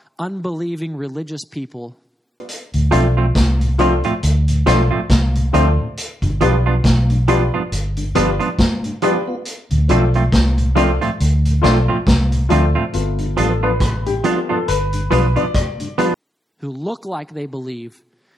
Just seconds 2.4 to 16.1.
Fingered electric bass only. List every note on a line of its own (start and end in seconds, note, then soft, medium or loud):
2.74 2.91 D2 medium
2.93 3.32 B1 loud
3.36 4.00 C2 medium
4.23 4.63 D2 loud
4.67 4.89 B1 loud
5.10 5.50 C2 medium
5.54 5.77 D2 loud
6.23 6.39 G1 medium
6.41 6.81 B1 medium
6.85 7.49 B1 loud
7.72 8.11 G1 medium
8.16 8.38 G1 medium
9.71 9.88 D2 medium
9.90 10.30 B1 medium
10.33 10.97 C2 medium
11.21 11.60 D2 loud
11.64 11.86 B1 loud
12.07 12.47 C2 medium
12.51 12.73 D2 medium
12.94 13.34 G1 medium
13.38 14.21 A1 loud
14.69 15.08 G1 medium
15.12 15.35 B1 loud